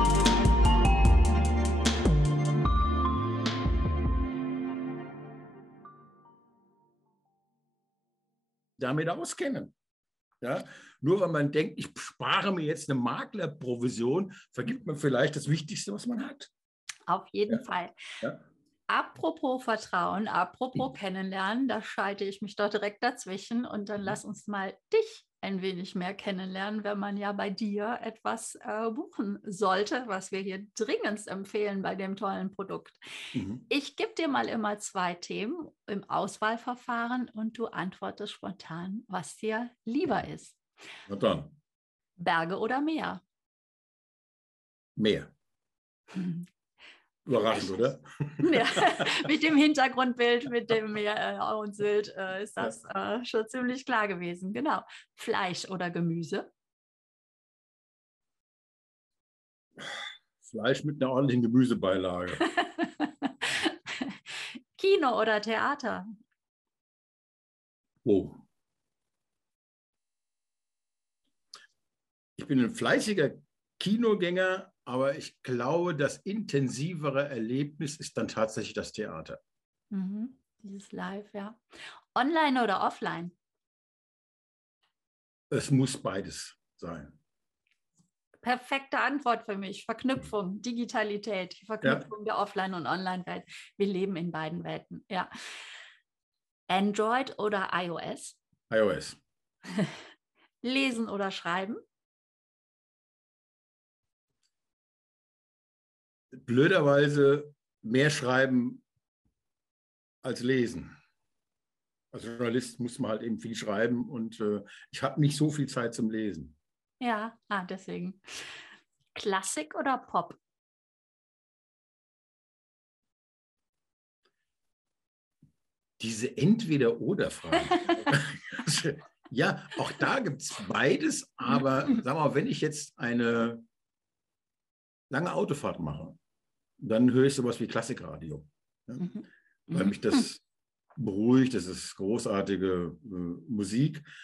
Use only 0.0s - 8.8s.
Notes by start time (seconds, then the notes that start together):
Already playing: G1 D3 G3 A#3 F4 G4 F5 A#5
0.05 closed hi-hat
0.10 closed hi-hat
0.15 closed hi-hat
0.20 closed hi-hat
0.25 snare, closed hi-hat
0.45 G1, kick, closed hi-hat
0.65 G1 A5, closed hi-hat
0.85 G1 G5, kick, closed hi-hat
1.05 D2 D3 A3 C4 F4 D5 C6, kick, closed hi-hat
1.25 closed hi-hat
1.45 closed hi-hat
1.65 closed hi-hat
1.85 snare, closed hi-hat
2.05 D3, kick, closed hi-hat
2.25 closed hi-hat
2.45 closed hi-hat
2.65 D2 D6, kick
3.05 C6
3.15 A2
3.46 snare
3.65 D2, kick
3.85 D2
4.05 D2, kick
4.25 D3 G3 A#3 G4 F5 A#5
5.85 D6
6.25 A#5
7.06 A5
7.25 G5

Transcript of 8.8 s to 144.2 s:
damit auskennen. Ja? Nur weil man denkt, ich spare mir jetzt eine Maklerprovision, vergibt man vielleicht das Wichtigste, was man hat. Auf jeden ja. Fall. Ja. apropos Vertrauen, apropos Kennenlernen, da schalte ich mich doch direkt dazwischen und dann lass uns mal dich ein wenig mehr kennenlernen, wenn man ja bei dir etwas äh, buchen sollte, was wir hier dringend empfehlen bei dem tollen Produkt. Mhm. Ich gebe dir mal immer zwei Themen im Auswahlverfahren und du antwortest spontan, was dir lieber ist. Na dann. Berge oder Meer? Meer. Überraschend, oder? Ja, mit dem Hintergrundbild, mit dem Meer und Sylt äh, ist das äh, schon ziemlich klar gewesen. Genau. Fleisch oder Gemüse? Fleisch mit einer ordentlichen Gemüsebeilage. Kino oder Theater? Oh. Ich bin ein fleißiger Kinogänger, aber ich glaube, das intensivere Erlebnis ist dann tatsächlich das Theater. Mhm. Dieses Live, ja. Online oder offline? Es muss beides sein. Perfekte Antwort für mich. Verknüpfung, Digitalität, Verknüpfung ja. der Offline- und Online-Welt. Wir leben in beiden Welten, ja. Android oder iOS? iOS. Lesen oder schreiben? Blöderweise mehr schreiben als lesen. Als Journalist muss man halt eben viel schreiben und äh, ich habe nicht so viel Zeit zum Lesen. Ja, ah, deswegen. Klassik oder Pop? Diese Entweder-Oder-Frage. ja, auch da gibt es beides, aber sag mal, wenn ich jetzt eine lange Autofahrt mache, dann höre ich sowas wie Klassikradio. Ja? Mhm. Weil mich das beruhigt, das ist großartige äh, Musik.